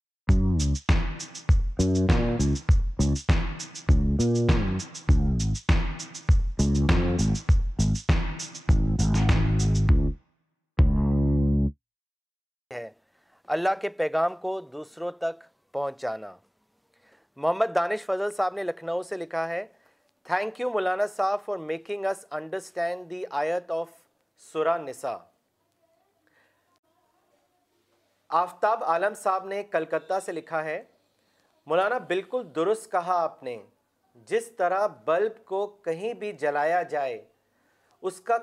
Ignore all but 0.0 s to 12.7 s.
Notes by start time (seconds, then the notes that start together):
0.29 F#2, kick, shaker
0.60 C#2, shaker
0.75 shaker
0.89 kick, snare, shaker
1.20 shaker
1.35 shaker
1.49 kick, shaker
1.79 F#2, shaker
1.95 shaker
2.09 A#2, kick, snare, shaker
2.39 C#2, shaker
2.55 shaker
2.69 kick, shaker
2.99 C#2, shaker
3.16 shaker
3.29 kick, snare, shaker
3.60 shaker
3.75 shaker
3.89 C#2, kick, shaker
4.19 A#2, shaker
4.35 shaker
4.49 kick, snare, shaker
4.64 F#2
4.79 shaker
4.95 shaker
5.09 C#2, kick, shaker
5.39 G#1, shaker
5.55 shaker
5.69 kick, snare, shaker
6.00 shaker
6.15 shaker
6.29 kick, shaker
6.59 C#2, shaker
6.75 shaker
6.89 F2, kick, snare, shaker
7.19 G#1, shaker
7.35 shaker
7.49 kick, shaker
7.79 G#1, shaker
7.95 shaker
8.09 kick, snare, shaker
8.40 shaker
8.55 shaker
8.69 G#1, kick, shaker
8.99 G#1, shaker
9.14 snare, shaker
9.29 kick, snare, shaker
9.60 shaker
9.75 shaker
9.89 C#2, kick
10.79 C#2, kick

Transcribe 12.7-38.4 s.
ہے اللہ کے پیغام کو دوسروں تک پہنچانا محمد دانش فضل صاحب نے لکھنؤ سے لکھا ہے تھینک یو مولانا صاحب for making us understand the آیت آف سورا نسا آفتاب عالم صاحب نے کلکتہ سے لکھا ہے مولانا بالکل درست کہا آپ نے جس طرح بلب کو کہیں بھی جلایا جائے اس کا